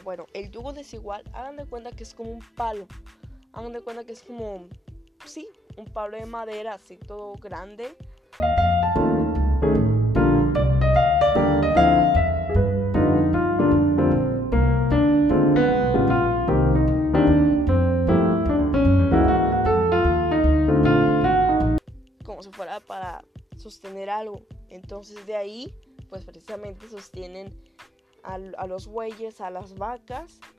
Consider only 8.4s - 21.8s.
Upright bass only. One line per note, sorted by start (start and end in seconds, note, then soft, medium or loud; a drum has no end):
8.40 8.56 D#2 medium
8.57 8.95 F2 medium
8.96 9.34 D#2 medium
9.35 9.59 C#2 medium
9.61 muted upright bass stroke soft
9.75 10.14 A1 medium
10.15 10.54 A#1 medium
10.55 10.93 C2 medium
10.94 11.33 D2 medium
11.35 11.73 D#2 medium
11.75 11.98 D2 medium
12.00 muted upright bass stroke soft
12.15 12.53 E2 medium
12.54 12.92 G2 medium
12.94 13.32 F2 medium
13.33 13.71 G2 medium
13.71 14.10 F2 medium
14.11 14.50 A#1 medium
14.52 14.90 C2 medium
14.90 15.29 D2 medium
15.29 15.53 D#2 medium
15.55 muted upright bass stroke soft
15.69 15.82 C#2 medium
15.82 15.94 B1 medium
15.95 16.07 G#1 medium
16.08 16.47 A#1 medium
16.48 16.87 C2 medium
16.88 17.26 D2 medium
17.27 17.51 D#2 medium
17.53 muted upright bass stroke soft
17.67 18.05 F2 medium
18.07 18.45 G2 medium
18.46 18.59 E2 medium
18.59 18.72 D2 soft
18.73 18.84 A#1 medium
18.85 18.99 F#2 medium
18.99 19.11 E2 soft
19.11 19.24 C#2 medium
19.24 19.63 G#2 medium
19.65 20.03 F2 medium
20.04 20.42 D#2 medium
20.44 20.82 D2 medium
20.83 21.06 A#1 medium
21.07 muted upright bass stroke soft
21.21 21.60 G#1 medium
21.60 21.78 A#1 medium